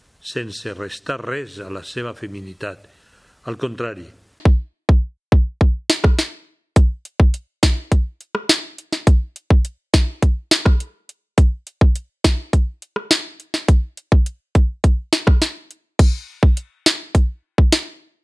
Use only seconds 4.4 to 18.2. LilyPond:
\new DrumStaff \with { instrumentName = "Drums" } \drummode { \time 4/4 \tempo 4 = 104 bd8. bd16 r8 bd8 bd8 sn16 <bd ss>16 sn4 | <hh bd>8 hh16 bd16 hh8 <hh bd sn>8 <hh bd>8 hh16 ss16 <hh sn>8 hh16 sn16 | <hh bd>8 hh16 bd16 hh8 <hh bd sn>8 <hh bd>8 <hh sn>16 <bd ss>16 hh8 hh8 | <hh bd>8 hh16 bd16 hh8 <hh bd sn>8 <hh bd>8 hh16 ss16 <hh sn>8 hh16 sn16 |
<hh bd>8 hh16 bd16 hh8 <hh bd>8 <hh bd>8 <hh sn>16 <bd ss>16 <hh sn>8 hh8 | <cymc hh bd>8. bd16 hh8 sn8 <hh bd>8. bd16 <hh sn>4 | }